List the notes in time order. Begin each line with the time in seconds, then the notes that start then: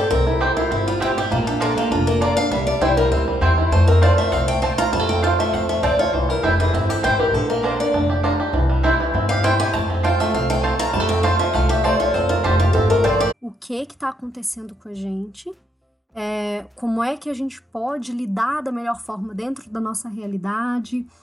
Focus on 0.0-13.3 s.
Already playing: G4 A4
0.10 C2 C4 A#4
0.27 E4
0.40 C4 E4 G4 C5 G5
0.57 E4 F4
0.71 G1 C4 E4
0.87 G3 F4
1.00 C4 E4 G4 C5 G5
1.18 E4 G4
1.31 A#1 A#3 F4
1.47 D4 G4
1.60 A#3 D4 F4 A4 D5 A#5
1.77 A#3 G4
1.91 F1 D4 F4
2.07 A#3 A#4
2.21 A#3 D4 F4 D5 A#5
2.37 D4 F5
2.51 C2 G3 E5
2.67 D5
2.81 C2 C4 E4 C5 G5
2.97 G3 A#4
3.11 D2 C4 C5
3.28 G3
3.41 E2 C4 E4 C5 G5
3.58 E4
3.71 F2 A3 C5
3.87 C4 A#4
4.02 C4 F4 C5 D5 A5
4.18 A3 E5
4.32 C2 C4 F5
4.48 A3 G5
4.62 C4 F4 C5 A5
4.78 F4 A#5
4.92 F2 G3 A5
4.99 A3
5.09 C4 G5
5.22 C4 F4 C5 F5 A5
5.39 A3 E5
5.52 E2 C4 F5
5.69 A3 E5
5.83 D2 C4 F4 C5 D5 A5
5.99 F4 C#5
6.13 C2 E3 C5
6.29 G3 A#4
6.43 F1 C4 E4 A4 C5 G5
6.60 E3 G#4
6.74 G1 C4 G4
6.89 G4 A4
7.03 A1 C4 E4 C5 G5
7.20 G4 A#4
7.33 A#1 D3 A4
7.50 A#3 A#4
7.63 A#3 D4 F4 C5 D5 A#5
7.80 D3 D5
7.94 F1 D4
8.10 G4
8.23 A#3 D4 F4 D5 A#5
8.40 G4
8.53 C2 E3
8.69 G3
8.83 C4 E4 C5 G5
9.00 E3
9.14 G2 C4
9.29 G4 F5
9.43 C4 E4 C5 G5
9.60 G4 G#5
9.73 F2 A3 A5
9.90 C4
10.03 C4 F4 C5 G5 A5
10.20 A3 E5
10.33 C2 C4 F5
10.50 A3 G5
10.63 C4 F4 C5 A5
10.79 F4 A#5
10.93 F2 G3 A5
11.00 A3
11.09 C4 G5
11.23 C4 F4 C5 F5 A5
11.39 F3 E5
11.53 C2 A3 F5
11.69 G4 E5
11.84 A3 C4 F4 C5 D5 A5
12.00 F4 C#5
12.14 F2 C4 C5
12.29 F4 A#4
12.44 F1 C4 F4 G4 A4 C5 A5
12.60 F4 G4
12.73 G1 C4 A4
12.90 A3 A#4
13.04 A1 C4 F4 C5 D5 A5
13.20 G4 D5